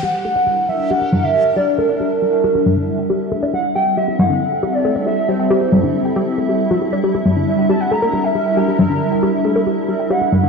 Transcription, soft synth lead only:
\new Staff \with { instrumentName = "Soft synth lead" } { \time 4/4 \key g \minor \tempo 4 = 137 fis''4. e''8 fis''8. e''8. d''8 | bes'2.~ bes'8 r8 | fis''8 g''8 e''8 fis''4~ fis''16 d''8. e''8 | c''4. r2 r8 |
r4. a''16 fis''16 bes''8. e''8. bes''8~ | bes''4. r4 bes'8 fis''4 | }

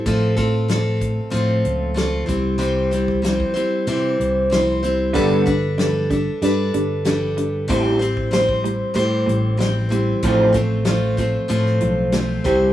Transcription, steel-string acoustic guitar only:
\new Staff \with { instrumentName = "Steel-string acoustic guitar" } { \time 4/4 \key f \lydian \tempo 4 = 94 <a, f a c' f' a'>8 <a c' f' a'>8 <a c' f' a'>4 <a, f a c' f' a'>4 <a c' f' a'>8 <g c' e' c''>8 | <c e g c' e' c''>8 <g c' e' c''>8 <g c' e' c''>8 <g c' e' c''>8 <c e g c' e' c''>4 <g c' e' c''>8 <g c' e' c''>8 | <g d' a' b'>8 <d' a' b'>8 <g d' a' b'>8 <d' a' b'>8 <g d' a' b'>4 <g d' a' b'>4 | <a, e g c' e' c''>8 <g c' e' c''>8 <g c' e' c''>4 <a, e g c' e' c''>4 <g c' e' c''>8 <g c' e' c''>8 |
<a, f a c' f' c''>8 <a c' f' c''>8 <a c' f' c''>8 <a c' f' c''>8 <a, f a c' f' c''>4 <a c' f' c''>8 <g c' e' c''>8 | }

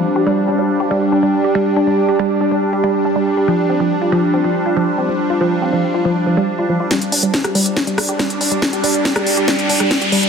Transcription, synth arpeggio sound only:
\new Staff \with { instrumentName = "Synth arpeggio sound" } { \clef bass \time 4/4 \key f \dorian \tempo 4 = 140 r16 g'16 g16 r16 d'16 g16 r16 g'16 g16 r16 d'16 g16 r16 g'16 g16 r16 | d'16 g16 r16 g'16 g16 r16 d'16 g16 r16 g'16 g16 r16 d'16 g16 r16 g'16 | f16 r16 c'16 f16 r16 f'16 f16 r16 c'16 f16 r16 f'16 f16 r16 c'16 f16 | r16 f'16 f16 r16 c'16 f16 r16 f'16 f16 r16 f16 g16 r16 f'16 f16 f'16 |
g16 r16 d'16 g16 r16 g'16 g16 r16 d'16 g16 r16 g'16 g16 r16 d'16 g16 | r16 g'16 g16 r16 d'16 g16 r16 g'16 g16 r16 d'16 g16 r16 g'16 g16 r16 | }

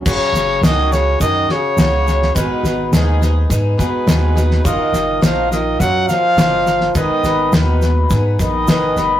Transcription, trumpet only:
\new Staff \with { instrumentName = "Trumpet" } { \time 4/4 \key fis \major \tempo 4 = 104 cis''4 dis''8 cis''8 dis''8 cis''4. | b'4 gis'4 r8 b'4. | dis''4 eis''8 dis''8 fis''8 eis''4. | dis''4 b'4 r8 dis''4. | }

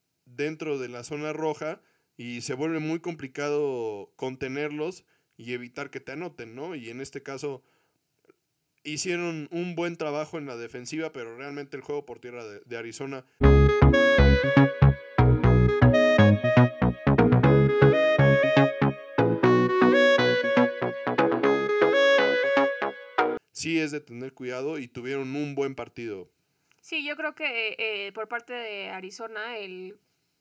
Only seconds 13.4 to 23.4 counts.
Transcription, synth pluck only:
\new Staff \with { instrumentName = "Synth pluck" } { \time 4/4 \key cis \dorian \tempo 4 = 120 <b cis' e' gis'>8 r16 <b cis' e' gis'>4~ <b cis' e' gis'>16 r4. <b dis' gis' ais'>8~ | <b dis' gis' ais'>8 r16 <b dis' gis' cis''>4~ <b dis' gis' cis''>16 r4. <b dis' gis' ais'>16 r16 | <cis' e' gis' b'>8 r16 <cis' e' gis' b'>4~ <cis' e' gis' b'>16 r4. <cis' e' gis' b'>16 r16 | <b dis' fis' b'>8 r16 <b dis' fis' b'>4~ <b dis' fis' b'>16 r4. <cis' e' gis' b'>8~ |
<cis' e' gis' b'>8 r16 <cis' e' gis' b'>4~ <cis' e' gis' b'>16 r4. <b dis' gis' ais'>8 | }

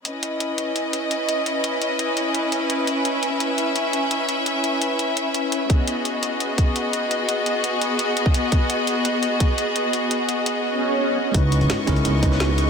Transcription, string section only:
\new Staff \with { instrumentName = "String section" } { \time 4/4 \key cis \minor \tempo 4 = 170 << { dis''1~ | dis''1 | e''1~ | e''1 |
dis''1~ | dis''1~ | dis''1~ | dis''1 |
cis'''1 | } \\ { <cis' e' b'>1~ | <cis' e' b'>1~ | <cis' e' b'>1~ | <cis' e' b'>1 |
<b fis' gis'>1~ | <b fis' gis'>1~ | <b fis' gis'>1~ | <b fis' gis'>1 |
<b dis''>1 | } >> }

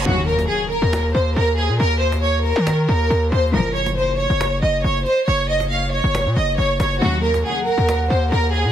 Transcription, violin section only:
\new Staff \with { instrumentName = "Violin section" } { \time 4/4 \key ees \dorian \tempo 4 = 138 ges'8 bes'8 aes'8 bes'4 c''8 bes'8 aes'8 | bes'8 c''8 des''8 bes'4 bes'4 c''8 | bes'8 des''8 c''8 des''4 ees''8 des''8 c''8 | des''8 ees''8 f''8 des''4 ees''8 des''8 des''8 |
ges'8 bes'8 aes'8 bes'4 c''8 bes'8 aes'8 | }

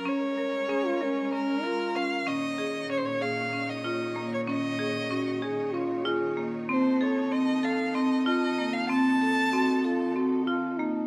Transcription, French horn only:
\new Staff \with { instrumentName = "French horn" } { \time 7/8 \key des \major \tempo 4 = 95 r4 aes'16 f'16 des'4 f'4 | r2. r8 | r4 ges'8 aes'8 f'8 aes'8. r16 | r2. r8 |
r4 ges'8 f'8 ges'8 f'8 ees'8 | }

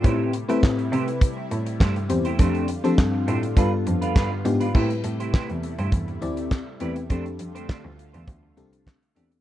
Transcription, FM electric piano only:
\new Staff \with { instrumentName = "FM electric piano" } { \time 4/4 \key a \minor \tempo 4 = 102 << { <f' d''>16 r2. r8. | r1 | r1 | r1 | } \\ { <c' e' g' b'>8 r16 <c' e' g' b'>4~ <c' e' g' b'>16 r4. <c' e' g' c''>16 r16 | <c' d' g' a'>8 r16 <c' d' g' a'>4~ <c' d' g' a'>16 <b d' f' a'>4~ <b d' f' a'>16 r16 <b d' f' g'>16 r16 | <c' e' g' b'>4~ <c' e' g' b'>16 r4 r16 <c' e' g' d''>8. r16 <c' e' g' b'>16 r16 | <c' d' g' a'>4~ <c' d' g' a'>16 r4 r16 <c' d' g' a'>8. r16 <c' d' g' a'>16 r16 | } >> }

